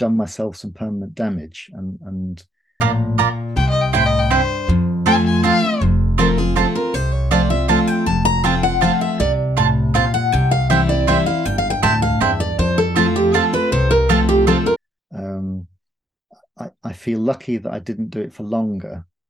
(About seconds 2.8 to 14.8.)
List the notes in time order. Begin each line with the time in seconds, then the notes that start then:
Already playing: A#1 A#2
2.81 A2 A#3 F4 D5 A#5
3.18 A#2 A#3 F4 D5 A#5
3.56 C2 C3 G5
3.69 D#5
3.81 G5
3.93 A2 C4 E4 C5 G5
4.06 D#5
4.19 G5
4.30 G2 C4 E4 C5 G5
4.68 F2
5.06 F3 A3 C4 F4 C5 G#5 A5
5.25 G#5
5.43 F3 A3 C4 F4 C5 F5 A5
5.63 C4 F4
5.81 F1 F2
6.18 F3 A3 C4 F4 A#4 C5 A5
6.37 C4 F4 G#4
6.56 F3 A3 C4 F4 A4 C5 A5
6.75 C4 F4 A#4
6.94 C2 C3 C5
7.13 C#5
7.31 F3 A3 C4 F4 C5 D5 A5
7.50 C4 F4 E5
7.68 F3 A3 C4 F4 C5 F5 A5
7.88 G5
8.06 F1 F2 A5
8.25 A#5
8.44 F3 A3 C4 F4 C5 G5 A5
8.63 C4 F4 F#5
8.81 F3 A3 C4 F4 C5 F5 A5
9.01 E5
9.19 C2 C3 D5
9.57 A2 C4 F4 C5 A5
9.94 A#2 C4 F4 C5 F5 A5
10.14 F#5
10.32 C2 C3 G5
10.51 F5
10.70 E3 G3 C4 E4 C5 E5 G5
10.89 C4 E4 D5
11.07 E3 G3 C4 E4 C5 E5 G5
11.26 C4 E4 F5
11.45 G1 G2 G5
11.58 F5
11.70 G5
11.83 D2 A2 C4 E4 C5 G5 A5
12.02 F5
12.20 E2 G2 C4 E4 C5 E5 G5
12.40 D5
12.58 F2 C5
12.78 A4
12.96 F3 A3 C4 F4 C5 A5
13.16 G4
13.34 F3 A3 C4 F4 A4 C5 A5
13.53 C4 F4 B4
13.72 C2 C3 C5
13.91 A#4
14.09 F3 A3 C4 F4 A4 C5 A5
14.29 G4
14.47 F3 A3 C4 F4 A4 C5 A5
14.66 C4 F4 A#4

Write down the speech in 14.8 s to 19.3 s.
um, I, I feel lucky that I didn't do it for longer